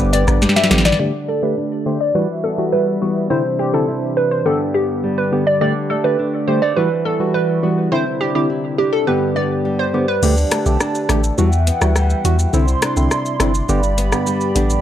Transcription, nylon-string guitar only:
Already playing: G2 G3 D4
0.13 D4
0.42 G3
0.71 B3
1.00 D3 D4
1.28 A3
1.57 D4
1.86 A3
2.15 E3
2.44 B3
2.73 G3
3.01 B3
3.30 C3 E4
3.59 D4
3.88 E4
4.17 D4
4.46 G2
4.75 B3
5.04 G3
5.32 B3
5.61 D3 D4
5.90 A3
6.19 D4
6.48 G3
6.62 A3
6.77 E3
7.05 B3
7.34 G3
7.63 B3
7.92 C3 E4
8.21 D4
8.50 E4
8.79 D4
9.07 G2
9.36 B3
9.65 G3
9.94 B3
10.23 D3 D4
10.52 A3
10.80 D4
11.09 A3
11.38 E3
11.67 B3
11.96 G3
12.25 F#4
12.53 C3 E4
12.82 D4
13.11 E4
13.40 D4
13.69 G2
13.98 B3
14.27 G3
14.55 D4

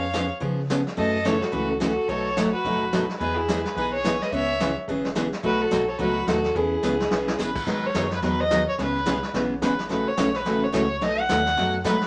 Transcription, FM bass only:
Already playing: F2
0.41 C#3
0.98 F#2
1.53 C#2
2.09 B1
2.65 F#1
3.20 E2
3.76 B1
4.32 C#2
4.88 G#1
5.44 B1
5.72 B1
5.99 C#2
6.27 D#2
6.55 E2
6.83 C#2
7.12 B1
7.39 A1
7.67 G#2
7.95 F#2
8.22 E2
8.51 D#2
8.68 D#2
8.78 C#2
9.06 C2
9.24 C2
9.34 B1
9.62 G#1
9.90 A1
10.07 A1
10.18 B1
10.46 A1
10.74 C#2
11.01 B1
11.29 D#2
11.57 F#2
11.85 G#2

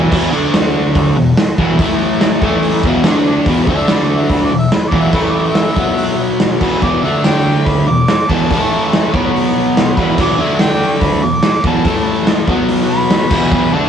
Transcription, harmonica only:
3.76 E5
3.91 B4
4.04 D5
4.18 E5
4.31 B4
4.45 D5
4.58 E5
4.73 B4
4.88 D5
5.02 E5
5.17 B4
5.30 D5
5.46 E5
6.63 B4
6.83 D5
7.03 E5
7.24 G5
7.66 B5
7.88 D6
8.30 A5
9.96 B4
10.20 D5
10.40 E5
10.60 G5
11.02 B5
11.24 D6
11.67 A5
12.90 B5
13.73 A5

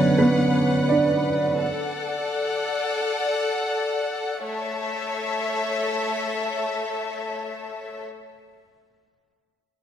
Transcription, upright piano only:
Already playing: D3 F#3 B3 C#4 D4 C#5 D5
0.18 B3 B4
0.89 D4 D5

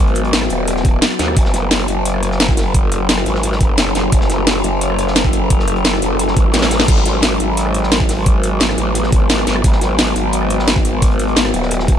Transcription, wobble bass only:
Already playing: G#1
0.50 D#1
1.19 D#2
1.37 F#1
1.88 F#1
3.26 G#1
3.61 F#1
3.95 F#1
4.12 F#1
4.64 F#1
6.02 F#1
6.37 G#1
6.54 A1
6.88 G#1
7.40 G#1
8.78 A1
9.12 G#1
9.47 G#1
9.64 G#1
10.16 G#1
11.54 D#1

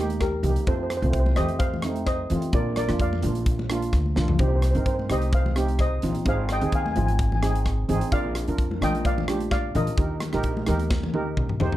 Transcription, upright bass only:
Already playing: D#2
0.43 C2
0.67 F2
1.02 C2
1.38 F2
2.31 F2
2.53 A#1
2.89 F2
3.24 A#1
3.93 D2
4.17 C2
4.39 C2
4.75 G2
5.10 C2
6.03 A#1
6.25 G#1
6.62 D#2
6.97 G#1
7.89 G#1
8.12 A#1
8.48 F2
8.81 A#1
9.75 A#1
9.97 D#2
10.34 A#1
10.68 D#2
11.60 D#2

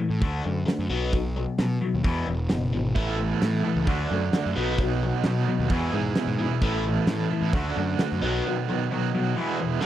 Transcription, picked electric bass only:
0.10 A2
0.22 D2
0.46 F#2
0.79 F#2
0.90 B1
1.59 B2
1.94 D#2
2.04 E2
2.28 E1
2.51 F#1
2.74 G#1
2.96 A1
3.42 A2
3.76 C#2
3.87 D2
4.11 F#2
4.46 F#2
4.57 B1
5.25 B2
5.59 D#2
5.70 E2
5.93 G#2
6.27 G#2
6.62 A1
7.07 A2
7.42 A2
7.53 D2
7.77 F#2
8.12 F#2
8.23 B1

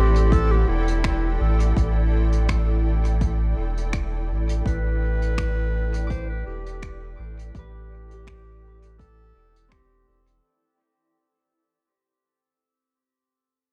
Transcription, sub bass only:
Already playing: A1
0.68 E1
1.41 A1
1.77 A1
3.58 E1
4.30 A1
4.66 A1
6.47 E1
7.19 A1
7.55 A1
9.36 E1
10.08 E1

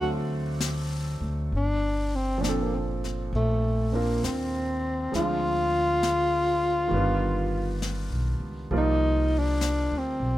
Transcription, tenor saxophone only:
1.56 D4
2.15 C4
2.41 D4
2.49 C4
2.63 A#3
2.75 C4
3.36 A3
3.95 A#3
4.24 C4
5.15 F4
8.77 D#4
9.39 D4
9.98 C4

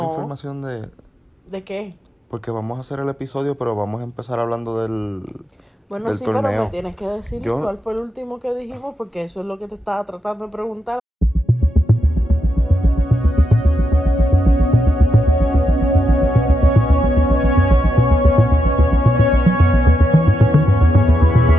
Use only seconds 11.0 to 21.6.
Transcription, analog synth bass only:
11.21 B1
11.35 B1
11.48 B2
11.62 D#2
11.76 D#2
11.89 A#2
12.03 D#2
12.16 B1
12.30 D#2
12.43 B1
12.57 B1
12.70 F#2
12.84 B1
12.97 B1
13.11 B2
13.24 D#2
13.38 D#2
13.51 A#2
13.65 D#2
13.78 B1
13.92 D#2
14.05 B1
14.19 B1
14.32 F#2
14.46 B1
14.59 B1
14.73 B2
14.86 D#2
15.00 D#2
15.13 A#2
15.27 D#2
15.40 B1
15.54 D#2
15.68 B1
15.81 B1
15.95 F#2
16.08 B1
16.22 B1
16.35 B2
16.49 D#2
16.62 D#2
16.76 A#2
16.89 D#2
17.03 B1
17.16 D#2
17.30 B1
17.43 B1
17.57 F#2
17.70 B1
17.84 B1
17.97 B2
18.11 D#2
18.24 D#2
18.38 A#2
18.51 D#2
18.65 B1
18.78 D#2
18.92 B1
19.05 B2
19.19 A#2
19.32 B1
19.46 F#3
19.60 F#2
19.73 B1
19.86 E2
20.00 E2
20.13 E3
20.27 G#2
20.40 A#2
20.54 D#3
20.67 G#2
20.81 E2
20.95 G#2
21.08 E2
21.22 E2
21.35 B2
21.48 E2

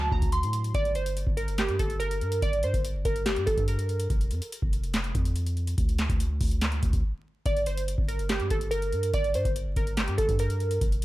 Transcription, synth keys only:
0.12 A#5
0.32 C6
0.75 D5
0.95 C5
1.37 A#4
1.59 G4
1.79 A4
2.00 A#4
2.42 D5
2.64 C5
3.05 A#4
3.26 G4
3.46 A4
3.68 A#4
7.46 D5
7.67 C5
8.08 A#4
8.30 G4
8.51 A4
8.71 A#4
9.14 D5
9.35 C5
9.77 A#4
9.97 G4
10.18 A4
10.40 A#4

